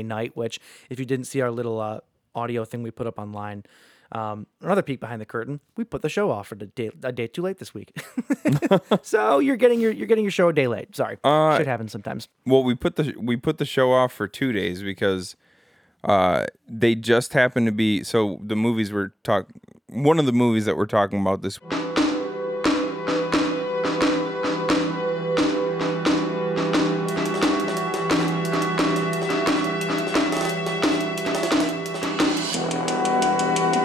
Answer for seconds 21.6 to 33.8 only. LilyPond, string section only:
\new Staff \with { instrumentName = "String section" } { \time 4/4 \key e \minor \tempo 4 = 176 << { b'1~ | b'1~ | b'1~ | b'1 |
e''1~ | e''1~ | e''1~ | e''1 |
fis'1 | } \\ { <e g fis'>1~ | <e g fis'>1~ | <e g fis'>1~ | <e g fis'>1~ |
<e g fis'>1~ | <e g fis'>1~ | <e g fis'>1~ | <e g fis'>1 |
<e g b>1 | } >> }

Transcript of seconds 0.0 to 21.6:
night. Which, if you didn't see our little uh, audio thing we put up online, um, another peek behind the curtain, we put the show off for the day a day too late this week. so you're getting your you're getting your show a day late. Sorry, Uh, shit happens sometimes. Well, we put the we put the show off for two days because uh, they just happened to be so the movies we're talk one of the movies that we're talking about this